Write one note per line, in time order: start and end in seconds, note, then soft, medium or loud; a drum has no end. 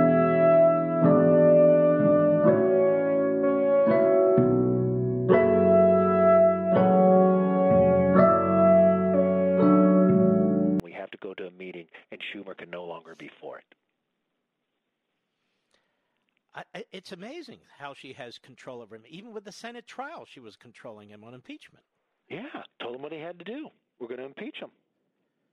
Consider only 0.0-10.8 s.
0.00 0.99 E1 medium
0.00 0.46 E3 medium
0.00 0.47 B3 medium
0.00 0.47 D4 medium
0.00 0.48 F#4 medium
0.00 0.48 G#4 medium
0.00 0.49 C#5 medium
0.00 1.05 E5 loud
1.01 1.94 G#1 medium
1.01 1.89 E3 medium
1.01 1.90 B3 medium
1.01 1.90 D4 medium
1.01 1.91 F#4 medium
1.01 1.91 G#4 medium
1.01 2.49 D5 loud
1.06 1.92 D5 medium
1.99 2.42 G#1 medium
2.43 3.85 A1 medium
2.43 3.32 A3 medium
2.43 3.33 E4 medium
2.43 3.33 F#4 medium
2.43 3.34 B4 medium
2.48 3.42 C#5 medium
2.48 3.35 C#5 medium
3.43 4.80 C#5 medium
3.86 4.75 A3 medium
3.86 4.76 E4 medium
3.86 4.76 F#4 medium
3.86 4.77 B4 medium
3.86 muted fretless electric bass stroke soft
3.91 4.77 E5 medium
4.37 5.28 B1 medium
5.29 6.70 F#1 medium
5.29 6.18 F#3 medium
5.29 6.18 F#4 medium
5.29 6.19 G#4 medium
5.29 6.19 A4 medium
5.33 6.20 B4 medium
5.33 6.71 E5 loud
5.33 6.20 E5 medium
6.72 7.66 A1 medium
6.72 7.61 F#3 medium
6.72 7.61 F#4 medium
6.72 7.62 G#4 medium
6.72 7.62 A4 medium
6.72 7.62 B4 medium
6.76 8.20 C#5 medium
6.76 7.63 F#5 medium
7.70 8.13 F1 medium
8.14 9.56 F#1 medium
8.14 9.03 F#3 medium
8.14 9.04 F#4 medium
8.14 9.04 A4 medium
8.14 9.05 C#5 medium
8.18 9.05 D5 medium
8.18 9.15 E5 loud
8.18 9.06 E5 medium
9.13 10.55 C#5 medium
9.57 10.46 F#3 medium
9.57 10.47 F#4 soft
9.57 10.47 A4 medium
9.57 10.48 C#5 medium
9.61 10.48 D4 medium
9.61 10.49 E5 medium
9.61 muted fretless electric bass stroke soft
10.09 10.80 G#1 medium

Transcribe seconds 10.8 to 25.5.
We have to go to a meeting, and Schumer can no longer be for it. I, it's amazing how she has control over him. Even with the Senate trial, she was controlling him on impeachment. Yeah, told him what he had to do. We're going to impeach him.